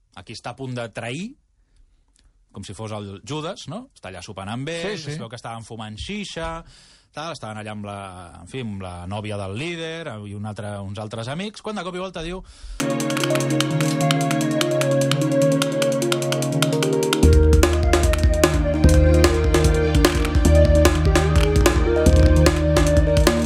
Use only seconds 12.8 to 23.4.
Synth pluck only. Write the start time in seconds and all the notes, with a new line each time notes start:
12.90 D#4
13.00 D#4
13.20 F4
13.30 D#5
13.50 D#4
13.71 D#3
13.80 D#4
14.01 D#3
14.11 C#4
14.31 D#4
14.41 D#4
14.61 F4
14.71 D#5
14.91 D#4
15.11 D#3
15.21 D#4
15.41 D#3
15.52 C#4
15.72 D#4
15.82 D#4
16.02 F4
16.12 D#5
16.32 D#4
16.52 D#3
16.62 D#5
16.72 A#4
16.83 G4
16.93 A#4
17.13 D#4
17.33 D#4
17.43 D#4
17.63 F4
17.73 D#5
17.93 D#4
18.13 D#3
18.23 D#4
18.43 D#3
18.54 D4
18.74 D#4
18.84 D#4
19.04 F4
19.14 D#5
19.34 D#4
19.54 D#3
19.65 D#4
19.85 D#3
19.95 D4
20.15 D#4
20.25 D#4
20.45 F4
20.55 D#5
20.75 D#4
20.95 D#3
21.05 D#4
21.26 D#3
21.36 D4
21.56 D#4
21.66 D#4
21.86 F4
21.96 D#5
22.16 D#4
22.36 D#3
22.66 D#3
22.76 D4
22.97 D#4
23.07 A#4
23.27 A#3
23.37 D#4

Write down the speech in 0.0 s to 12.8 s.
aquí està a punt de trair, com si fos el Judas, no? Està allà sopant amb ells, Sí, sí. es veu que estaven fumant xixa, tal, estaven allà amb la, en fi, amb la nòvia del líder i un altre, uns altres amics, quan de cop i volta diu